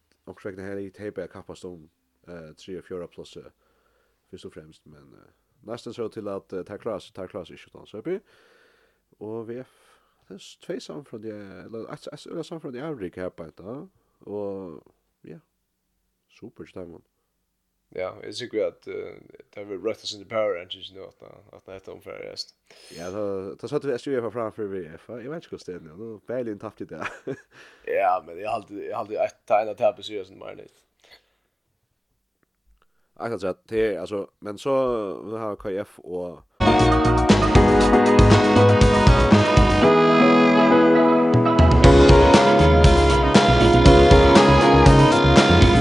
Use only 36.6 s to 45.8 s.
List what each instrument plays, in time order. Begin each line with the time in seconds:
Already playing: fm bass G#1, grand piano A#3 D#4 F#4 A#4 C#5, analog synth pad A#3 D#4 F#4, tenor saxophone F#4
36.66 grand piano A#3 D#4 F#4 A#4, clean electric guitar F#4 A#4 D#5, closed hi-hat
36.79 fm bass A#1, muted clean electric guitar stroke, closed hi-hat
36.91 clean electric guitar F#4 A#4 D#5, closed hi-hat
37.04 fm bass A#1, clean electric guitar F#4 A#4 D#5, closed hi-hat
37.17 muted clean electric guitar stroke, closed hi-hat
37.29 fm bass G#1, muted clean electric guitar stroke, snare, clap
37.42 clean electric guitar F#4 A#4 D#5, closed hi-hat
37.54 fm bass G#1, grand piano G#2 B3 D#4 F#4 G#4, analog synth pad G#3 D#4 B4 A#5, clean electric guitar F#4 B4 D#5, kick, closed hi-hat
37.67 muted clean electric guitar stroke, closed hi-hat
37.80 clean electric guitar F#4 B4 D#5, closed hi-hat
37.92 grand piano B3 D#4 F#4 G#4, muted clean electric guitar stroke, closed hi-hat
38.05 clean electric guitar F#4 B4 D#5, closed hi-hat
38.17 fm bass G#2, clean electric guitar F#4 B4 D#5, kick, closed hi-hat
38.30 tenor saxophone F#4, muted clean electric guitar stroke, snare, clap
38.43 muted clean electric guitar stroke, closed hi-hat
38.55 fm bass G#2, grand piano B3 D#4 F#4 B4, clean electric guitar F#4 B4 D#5, closed hi-hat
38.68 tenor saxophone D#4, clean electric guitar F#4 B4 D#5, closed hi-hat
38.81 fm bass G#1, muted clean electric guitar stroke, kick, closed hi-hat
38.93 clean electric guitar F#4 B4 D#5, closed hi-hat
39.06 fm bass B1, tenor saxophone C#4, clean electric guitar F#4 B4 D#5, kick, closed hi-hat
39.19 muted clean electric guitar stroke, closed hi-hat
39.31 fm bass G#2, tenor saxophone D#4, muted clean electric guitar stroke, snare, clap
39.44 clean electric guitar F#4 B4 D#5, closed hi-hat
39.56 fm bass G#1, clean electric guitar F#4 B4 D#5, kick, closed hi-hat
39.69 fm bass F#1, muted clean electric guitar stroke, closed hi-hat
39.81 grand piano E3 B3 E4 G#4 B4, analog synth pad B3 E4, clean electric guitar G#4 B4 E5, tenor saxophone G#4
39.94 muted clean electric guitar stroke
40.07 clean electric guitar G#4 B4 E5
40.20 grand piano B3 E4 G#4 C#5, clean electric guitar G#4 B4 E5
40.32 muted clean electric guitar stroke
40.45 muted clean electric guitar stroke
40.57 clean electric guitar G#4 B4 E5
40.70 grand piano B3 E4 G#4 B4, clean electric guitar G#4 B4 E5
40.82 muted clean electric guitar stroke
40.95 clean electric guitar G#4 B4 E5
41.08 clean electric guitar G#4 B4 E5
41.20 muted clean electric guitar stroke
41.33 muted clean electric guitar stroke, high tom
41.45 clean electric guitar G#4 B4 E5
41.58 clean electric guitar G#4 B4 E5, mid tom
41.71 muted clean electric guitar stroke, floor tom
41.83 fm bass C#2, grand piano C#3 C#4 F4 G#4 B4, analog synth pad C#3 G#3 B3 D#4 F4, clean electric guitar C#4 F4 B4, kick, crash
42.08 fm bass C#2, grand piano C#4 F4 G#4 A#4, muted clean electric guitar stroke, kick, closed hi-hat
42.21 grand piano C#4 F4 G#4 B4, clean electric guitar C#4 F4 B4
42.34 tenor saxophone F4, violin section F5, snare, clap, closed hi-hat, tambourine
42.46 clean electric guitar C#4 F4 B4
42.59 fm bass D#2, clean electric guitar C#4 F4 B4, closed hi-hat
42.72 muted clean electric guitar stroke
42.84 fm bass C#2, tenor saxophone F4, violin section F5, kick, closed hi-hat
42.97 muted clean electric guitar stroke, closed hi-hat
43.09 fm bass B1, clean electric guitar C#4 F4 B4, closed hi-hat
43.22 tenor saxophone D#4, violin section D#5, muted clean electric guitar stroke
43.35 tenor saxophone F4, violin section F5, muted clean electric guitar stroke, snare, clap, closed hi-hat, tambourine
43.47 fm bass B1, muted clean electric guitar stroke
43.60 fm bass A#1, clean electric guitar C#4 F4 B4, open hi-hat
43.72 fm bass B1, clean electric guitar C#4 F4 B4, closed hi-hat
43.85 fm bass C#2, grand piano C#3 C#4 F4 G#4 B4, clean electric guitar C#4 F4 B4, tenor saxophone F4, violin section F5, kick, closed hi-hat
44.10 fm bass C#2, grand piano C#4 F4 G#4 A#4, muted clean electric guitar stroke, kick, closed hi-hat
44.23 clean electric guitar C#4 F4 B4
44.35 tenor saxophone G#4, violin section G#5, muted clean electric guitar stroke, snare, clap, closed hi-hat, tambourine
44.47 fm bass C#2, clean electric guitar C#4 F4 B4
44.60 clean electric guitar C#4 F4 B4, grand piano C#4 F4 G#4 A#4, closed hi-hat
44.72 fm bass C#2, muted clean electric guitar stroke
44.85 fm bass C#3, tenor saxophone D#4, violin section D#5, muted clean electric guitar stroke, kick, closed hi-hat
44.98 clean electric guitar C#4 F4 B4, closed hi-hat
45.11 tenor saxophone F4, violin section F5, muted clean electric guitar stroke, closed hi-hat
45.23 fm bass C#2, muted clean electric guitar stroke
45.36 tenor saxophone F4, violin section F5, muted clean electric guitar stroke, snare, clap, closed hi-hat, tambourine
45.48 fm bass F2, muted clean electric guitar stroke
45.60 fm bass G#1, clean electric guitar C#4 F4 B4, kick, open hi-hat
45.73 fm bass A#1, clean electric guitar C#4 F4 B4, closed hi-hat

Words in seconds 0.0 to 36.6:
och räkna här i tape kappas om eh 3 och 4 plus först och främst men nästan så till att ta klass ta klass i 17 så uppe och VF det er tvei samfunn jeg, eller et øyla samfunn jeg har ikke her og ja, super stemmen. Ja, jeg er sikker at det har vært rett og slett power engines nå at det heter omfra rest. Ja, da satt vi SUF framfor VF, jeg vet ikke hva stedet nå, Berlin tappte det. Ja, men jeg har alltid et tegn av tappet syre som var litt. Akkurat sett, det er altså, men så har KF og